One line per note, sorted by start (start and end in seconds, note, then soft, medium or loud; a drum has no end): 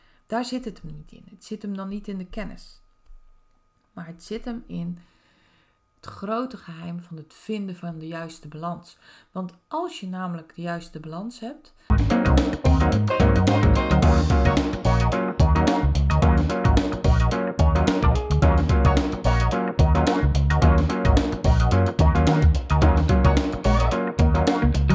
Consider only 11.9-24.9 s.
11.90 12.06 G#1 loud
11.98 muted clean electric guitar stroke soft
11.98 snare soft
11.98 closed hi-hat soft
12.10 12.54 F#3 loud
12.10 12.54 A#3 medium
12.10 12.21 A#3 medium
12.10 12.54 C4 medium
12.10 12.54 D#4 loud
12.10 muted clean electric guitar stroke soft
12.10 closed hi-hat medium
12.25 12.36 C2 medium
12.25 12.36 C4 medium
12.25 12.36 F#4 medium
12.25 12.36 A#4 medium
12.25 12.35 D#5 medium
12.25 kick medium
12.25 closed hi-hat soft
12.38 muted clean electric guitar stroke soft
12.38 snare loud
12.38 closed hi-hat medium
12.53 muted clean electric guitar stroke soft
12.53 muted fingered electric bass stroke soft
12.53 closed hi-hat soft
12.64 12.88 D#2 medium
12.64 12.78 C4 medium
12.64 12.76 C4 medium
12.64 12.78 F#4 medium
12.64 12.78 A#4 medium
12.64 12.78 D#5 medium
12.64 kick medium
12.64 open hi-hat medium
12.80 12.96 F#3 medium
12.80 12.96 A#3 medium
12.80 12.97 C4 medium
12.80 12.91 C4 medium
12.80 12.97 D#4 medium
12.80 12.91 F#4 medium
12.80 12.91 A#4 medium
12.80 12.90 D#5 medium
12.80 closed hi-hat medium
12.92 13.05 G#2 loud
12.92 muted clean electric guitar stroke soft
12.92 closed hi-hat medium
13.08 13.17 F#3 loud
13.08 13.14 C4 soft
13.08 13.14 D#4 soft
13.08 13.16 D#4 loud
13.08 13.16 C5 loud
13.08 muted clean electric guitar stroke soft
13.08 closed hi-hat soft
13.20 13.33 G#2 loud
13.20 13.38 F#3 loud
13.20 13.38 A#3 medium
13.20 13.31 A#3 medium
13.20 13.38 C4 medium
13.20 13.33 C4 soft
13.20 13.38 D#4 loud
13.20 13.33 F#4 medium
13.20 13.33 A#4 soft
13.20 13.34 D#5 medium
13.20 kick medium
13.20 closed hi-hat medium
13.36 13.46 F#2 medium
13.36 13.46 C4 soft
13.36 13.46 F#4 medium
13.36 13.46 A#4 medium
13.36 13.46 D#5 medium
13.36 closed hi-hat soft
13.47 13.60 G#2 medium
13.47 13.58 F#3 medium
13.47 13.55 C4 soft
13.47 13.64 C4 medium
13.47 13.58 D#4 medium
13.47 13.55 F#4 soft
13.47 13.64 F#4 medium
13.47 13.64 A#4 medium
13.47 13.58 C5 loud
13.47 13.64 F5 loud
13.47 snare loud
13.47 closed hi-hat loud
13.62 13.73 G#1 loud
13.62 14.01 F#3 medium
13.62 13.71 G#3 medium
13.62 14.01 A#3 medium
13.62 14.03 C4 medium
13.62 14.03 D#4 medium
13.62 kick loud
13.62 closed hi-hat soft
13.75 13.93 F#3 loud
13.75 13.93 D#4 loud
13.75 13.93 C5 loud
13.75 muted clean electric guitar stroke soft
13.75 closed hi-hat medium
13.90 14.01 D2 medium
13.90 13.99 F#3 medium
13.90 14.02 C4 soft
13.90 14.02 F#4 medium
13.90 14.01 A#4 medium
13.90 14.01 D#5 medium
13.90 closed hi-hat soft
14.02 14.26 D#2 medium
14.02 14.21 F#3 loud
14.02 14.21 A#3 loud
14.02 14.21 C#4 medium
14.02 14.19 C#4 medium
14.02 14.21 F4 loud
14.02 14.19 F#4 medium
14.02 14.18 A#4 medium
14.02 14.18 D#5 loud
14.02 kick loud
14.02 closed hi-hat medium
14.02 crash medium
14.18 snare soft
14.18 closed hi-hat soft
14.30 14.81 F#3 medium
14.30 14.81 A#3 medium
14.30 14.81 C#4 medium
14.30 14.82 F4 medium
14.30 muted clean electric guitar stroke soft
14.30 kick loud
14.30 closed hi-hat medium
14.45 14.55 C#2 medium
14.45 14.53 A#3 loud
14.45 14.56 C#4 medium
14.45 14.53 F#4 medium
14.45 14.56 F#4 medium
14.45 14.56 A#4 medium
14.45 14.53 C#5 medium
14.45 14.56 D#5 medium
14.45 kick medium
14.45 closed hi-hat soft
14.57 snare loud
14.57 closed hi-hat medium
14.73 muted fingered electric bass stroke soft
14.73 muted clean electric guitar stroke soft
14.73 closed hi-hat soft
14.85 15.08 A#1 medium
14.85 15.03 A#3 medium
14.85 14.98 C#4 medium
14.85 15.03 F#4 medium
14.85 14.98 F#4 medium
14.85 14.98 A#4 medium
14.85 15.03 C#5 medium
14.85 14.99 D#5 medium
14.85 open hi-hat medium
15.00 15.11 C#4 medium
15.00 15.11 F#4 medium
15.00 15.11 A#4 medium
15.00 15.11 D#5 medium
15.00 closed hi-hat medium
15.12 15.31 F#3 medium
15.12 15.31 A#3 medium
15.12 15.31 C#4 medium
15.12 15.31 F4 loud
15.12 muted clean electric guitar stroke soft
15.12 closed hi-hat medium
15.28 muted clean electric guitar stroke soft
15.40 15.62 D#2 medium
15.40 15.47 C#4 soft
15.40 15.53 C#4 medium
15.40 15.47 F4 soft
15.40 15.53 F#4 medium
15.40 15.53 A#4 medium
15.40 15.54 D#5 medium
15.40 kick medium
15.40 closed hi-hat medium
15.55 15.80 F#3 medium
15.55 15.80 A#3 medium
15.55 15.80 C#4 medium
15.55 15.66 C#4 medium
15.55 15.81 D#4 medium
15.55 15.66 F#4 medium
15.55 15.66 A#4 medium
15.55 15.65 D#5 medium
15.55 closed hi-hat soft
15.67 15.83 C#4 medium
15.67 15.84 F#4 medium
15.67 15.84 A#4 medium
15.67 15.84 F5 medium
15.67 snare loud
15.67 closed hi-hat loud
15.83 15.93 C#2 medium
15.95 16.08 C#2 medium
15.95 16.02 C#4 soft
15.95 16.02 F4 soft
15.95 muted clean electric guitar stroke soft
15.95 closed hi-hat medium
16.10 16.20 D2 loud
16.10 16.21 C#4 medium
16.10 16.21 F#4 medium
16.10 16.20 A#4 medium
16.10 16.20 D#5 medium
16.10 closed hi-hat medium
16.22 16.45 D#2 loud
16.22 16.40 F#3 loud
16.22 16.40 A#3 medium
16.22 16.38 C#4 medium
16.22 16.40 C#4 loud
16.22 16.41 F4 loud
16.22 16.37 F#4 medium
16.22 16.37 A#4 medium
16.22 16.36 D#5 medium
16.22 kick loud
16.22 closed hi-hat medium
16.37 muted clean electric guitar stroke soft
16.37 snare soft
16.37 closed hi-hat soft
16.49 17.01 F#3 medium
16.49 17.01 A#3 medium
16.49 17.01 C#4 medium
16.49 17.01 F4 medium
16.49 muted clean electric guitar stroke soft
16.49 closed hi-hat medium
16.64 16.75 G#1 medium
16.64 16.76 C#4 medium
16.64 16.75 F#4 medium
16.64 16.75 A#4 medium
16.64 16.75 D#5 medium
16.64 kick medium
16.64 closed hi-hat soft
16.77 snare loud
16.77 closed hi-hat medium
16.92 muted clean electric guitar stroke medium
16.92 muted fingered electric bass stroke soft
16.92 closed hi-hat soft
17.04 17.27 A#1 medium
17.04 17.17 C#4 medium
17.04 17.18 F#4 medium
17.04 17.18 A#4 medium
17.04 17.18 D#5 medium
17.04 kick loud
17.04 open hi-hat medium
17.20 17.31 C#4 soft
17.20 17.31 F#4 medium
17.20 17.30 A#4 medium
17.20 17.30 D#5 medium
17.20 closed hi-hat medium
17.31 17.50 F#3 medium
17.31 17.50 A#3 medium
17.31 17.50 C#4 medium
17.31 17.50 F4 medium
17.31 muted clean electric guitar stroke soft
17.31 closed hi-hat medium
17.47 muted clean electric guitar stroke soft
17.59 17.82 D#2 loud
17.59 17.67 C#4 soft
17.59 17.72 C#4 medium
17.59 17.67 F4 soft
17.59 17.73 F#4 medium
17.59 17.73 A#4 medium
17.59 17.85 C#5 medium
17.59 17.73 D#5 medium
17.59 kick medium
17.59 closed hi-hat medium
17.75 18.00 F#3 medium
17.75 18.00 A#3 medium
17.75 18.00 C#4 medium
17.75 17.86 C#4 medium
17.75 18.00 F4 medium
17.75 17.86 F#4 medium
17.75 17.86 A#4 medium
17.75 17.85 D#5 medium
17.75 closed hi-hat soft
17.87 18.13 A#4 medium
17.87 muted fingered electric bass stroke soft
17.87 snare loud
17.87 closed hi-hat loud
18.03 18.13 A#1 medium
18.03 18.15 C#4 medium
18.03 18.15 F#4 medium
18.03 18.16 A#4 medium
18.03 18.16 D#5 medium
18.03 kick medium
18.15 18.22 C#4 soft
18.15 18.22 F4 soft
18.15 18.40 G#4 medium
18.15 closed hi-hat medium
18.30 18.40 D2 medium
18.30 muted clean electric guitar stroke soft
18.30 closed hi-hat medium
18.42 18.65 D#2 loud
18.42 18.60 F#3 loud
18.42 18.60 A#3 loud
18.42 18.61 C#4 loud
18.42 18.59 C#4 medium
18.42 18.61 F4 loud
18.42 18.59 F#4 medium
18.42 18.58 A#4 medium
18.42 18.57 D#5 medium
18.42 kick loud
18.42 closed hi-hat medium
18.58 muted clean electric guitar stroke medium
18.58 snare soft
18.58 closed hi-hat soft
18.69 19.21 F#3 medium
18.69 19.21 A#3 medium
18.69 19.21 C#4 medium
18.69 19.21 F4 medium
18.69 muted clean electric guitar stroke soft
18.69 kick loud
18.69 closed hi-hat medium
18.85 18.95 C#2 medium
18.85 18.92 A#3 loud
18.85 18.96 C#4 soft
18.85 18.92 F#4 loud
18.85 18.96 F#4 medium
18.85 18.96 A#4 medium
18.85 18.93 C#5 loud
18.85 18.95 D#5 medium
18.85 kick loud
18.85 closed hi-hat medium
18.97 muted clean electric guitar stroke soft
18.97 snare loud
18.97 closed hi-hat medium
19.12 muted fingered electric bass stroke soft
19.12 muted clean electric guitar stroke soft
19.12 closed hi-hat soft
19.24 19.47 A#1 medium
19.24 19.42 A#3 medium
19.24 19.38 C#4 medium
19.24 19.42 F#4 medium
19.24 19.38 F#4 medium
19.24 19.38 A#4 medium
19.24 19.42 C#5 loud
19.24 19.38 D#5 medium
19.24 open hi-hat medium
19.40 19.51 C#4 medium
19.40 19.51 F#4 medium
19.40 19.51 A#4 medium
19.40 19.50 D#5 medium
19.40 closed hi-hat medium
19.51 19.70 F#3 medium
19.51 19.70 A#3 medium
19.51 19.70 C#4 medium
19.51 19.70 F4 medium
19.51 closed hi-hat medium
19.68 muted clean electric guitar stroke soft
19.79 20.02 D#2 loud
19.79 19.92 C#4 medium
19.79 19.87 C#4 soft
19.79 19.87 F4 soft
19.79 19.92 F#4 medium
19.79 19.93 A#4 medium
19.79 19.93 D#5 medium
19.79 kick medium
19.79 closed hi-hat medium
19.95 20.20 F#3 medium
19.95 20.20 A#3 medium
19.95 20.20 C#4 medium
19.95 20.06 C#4 medium
19.95 20.20 F4 medium
19.95 20.06 F#4 medium
19.95 20.05 A#4 medium
19.95 20.05 D#5 medium
19.95 closed hi-hat soft
20.07 20.23 C#4 medium
20.07 20.23 F#4 medium
20.07 20.24 A#4 medium
20.07 20.24 F5 medium
20.07 snare loud
20.07 closed hi-hat loud
20.23 20.33 C#2 loud
20.34 20.47 C#2 loud
20.34 20.42 C#4 soft
20.34 20.42 F4 soft
20.34 muted clean electric guitar stroke soft
20.34 closed hi-hat medium
20.50 20.60 D2 medium
20.50 20.61 C#4 medium
20.50 20.60 F#4 medium
20.50 20.60 A#4 medium
20.50 20.60 D#5 medium
20.50 closed hi-hat medium
20.62 20.85 D#2 loud
20.62 20.80 F#3 loud
20.62 20.80 A#3 loud
20.62 20.80 C#4 medium
20.62 20.78 C#4 medium
20.62 20.80 F4 loud
20.62 20.78 F#4 medium
20.62 20.77 A#4 medium
20.62 20.77 D#5 loud
20.62 kick loud
20.62 closed hi-hat medium
20.78 snare soft
20.78 closed hi-hat soft
20.89 21.40 F#3 medium
20.89 21.41 A#3 medium
20.89 21.41 C#4 medium
20.89 21.41 F4 medium
20.89 muted clean electric guitar stroke soft
20.89 closed hi-hat medium
21.05 21.15 G#1 medium
21.05 21.16 C#4 medium
21.05 21.16 F#4 medium
21.05 21.15 A#4 medium
21.05 21.15 D#5 medium
21.05 kick loud
21.05 closed hi-hat medium
21.17 muted clean electric guitar stroke soft
21.17 snare loud
21.17 closed hi-hat medium
21.32 muted clean electric guitar stroke soft
21.32 muted fingered electric bass stroke soft
21.32 closed hi-hat soft
21.44 21.67 A#1 medium
21.44 21.57 C#4 medium
21.44 21.58 F#4 medium
21.44 21.58 A#4 medium
21.44 21.58 D#5 medium
21.44 kick medium
21.44 open hi-hat medium
21.60 21.71 C#4 soft
21.60 21.70 F#4 medium
21.60 21.70 A#4 medium
21.60 21.70 D#5 medium
21.60 closed hi-hat medium
21.71 21.85 F#2 medium
21.71 21.90 F#3 medium
21.71 21.90 A#3 medium
21.71 21.90 C#4 medium
21.71 21.90 F4 medium
21.71 closed hi-hat medium
21.86 muted clean electric guitar stroke soft
21.86 closed hi-hat soft
21.99 22.12 D#2 medium
21.99 22.07 C#4 soft
21.99 22.16 C#4 medium
21.99 22.07 F4 soft
21.99 22.15 F#4 medium
21.99 22.15 A#4 medium
21.99 22.14 D#5 medium
21.99 kick medium
21.99 closed hi-hat medium
22.15 22.25 D#2 medium
22.15 22.40 F#3 medium
22.15 22.40 A#3 medium
22.15 22.40 C#4 medium
22.15 22.40 F4 medium
22.15 closed hi-hat soft
22.27 22.40 D#3 medium
22.27 22.43 C#4 medium
22.27 22.43 F#4 medium
22.27 22.44 A#4 medium
22.27 22.44 F5 medium
22.27 snare loud
22.27 closed hi-hat loud
22.42 22.52 D#2 medium
22.42 kick medium
22.42 closed hi-hat soft
22.54 22.62 C#4 soft
22.54 22.62 F4 soft
22.54 muted clean electric guitar stroke soft
22.54 closed hi-hat medium
22.70 22.80 D2 medium
22.70 22.81 C#4 medium
22.70 22.81 F#4 medium
22.70 22.81 A#4 medium
22.70 22.80 D#5 medium
22.70 closed hi-hat medium
22.82 22.92 D#3 medium
22.82 23.00 F#3 loud
22.82 23.00 A#3 loud
22.82 23.00 C#4 loud
22.82 22.98 C#4 medium
22.82 23.00 F4 loud
22.82 22.98 F#4 medium
22.82 22.98 A#4 loud
22.82 22.97 D#5 loud
22.82 kick loud
22.82 closed hi-hat medium
22.97 muted clean electric guitar stroke soft
22.97 snare soft
22.97 closed hi-hat soft
23.09 23.60 F#3 medium
23.09 23.19 F#3 medium
23.09 23.61 A#3 medium
23.09 23.61 C#4 medium
23.09 23.61 F4 medium
23.09 muted clean electric guitar stroke soft
23.09 kick medium
23.09 closed hi-hat medium
23.24 23.35 C#2 medium
23.24 23.32 A#3 medium
23.24 23.36 C#4 medium
23.24 23.32 F#4 medium
23.24 23.36 F#4 medium
23.24 23.35 A#4 medium
23.24 23.32 C#5 loud
23.24 23.35 D#5 medium
23.24 kick medium
23.24 closed hi-hat soft
23.37 snare loud
23.37 closed hi-hat medium
23.52 muted clean electric guitar stroke medium
23.52 muted fingered electric bass stroke medium
23.52 closed hi-hat soft
23.64 23.87 A#1 medium
23.64 23.74 G#3 medium
23.64 23.88 A#3 medium
23.64 23.77 C#4 medium
23.64 23.88 F#4 medium
23.64 23.78 F#4 medium
23.64 23.78 A#4 medium
23.64 23.88 C#5 loud
23.64 23.78 D#5 medium
23.64 open hi-hat medium
23.80 23.91 C#4 medium
23.80 23.91 F#4 soft
23.80 23.90 A#4 medium
23.80 23.90 D#5 medium
23.80 closed hi-hat medium
23.91 24.10 F#3 medium
23.91 24.10 A#3 medium
23.91 24.10 C#4 medium
23.91 24.10 F4 medium
23.91 muted clean electric guitar stroke soft
23.91 closed hi-hat medium
24.07 muted clean electric guitar stroke medium
24.19 24.42 D#2 medium
24.19 24.29 A#3 medium
24.19 24.27 C#4 soft
24.19 24.32 C#4 medium
24.19 24.27 F4 soft
24.19 24.33 F#4 medium
24.19 24.33 A#4 medium
24.19 24.33 D#5 medium
24.19 kick loud
24.19 closed hi-hat medium
24.34 24.59 F#3 medium
24.34 24.60 A#3 medium
24.34 24.60 C#4 medium
24.34 24.46 C#4 medium
24.34 24.60 F4 medium
24.34 24.46 F#4 medium
24.34 24.45 A#4 medium
24.34 24.45 D#5 medium
24.34 closed hi-hat soft
24.47 24.63 C#4 medium
24.47 24.63 F#4 medium
24.47 24.64 A#4 medium
24.47 24.64 F5 loud
24.47 snare loud
24.47 closed hi-hat loud
24.62 24.73 C#2 medium
24.62 24.70 A#3 medium
24.74 24.87 C#2 medium
24.74 24.82 C#4 soft
24.74 24.82 F4 soft
24.74 muted clean electric guitar stroke soft
24.74 closed hi-hat medium
24.89 24.95 D2 medium
24.89 24.95 F#3 medium
24.89 24.95 C#4 medium
24.89 24.95 F#4 medium
24.89 24.95 A#4 medium
24.89 24.95 D#5 medium
24.89 closed hi-hat medium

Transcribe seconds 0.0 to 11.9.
Daar zit het hem niet in. Het zit hem dan niet in de kennis. Maar het zit hem in het grote geheim van het vinden van de juiste balans. Want als je namelijk de juiste balans hebt,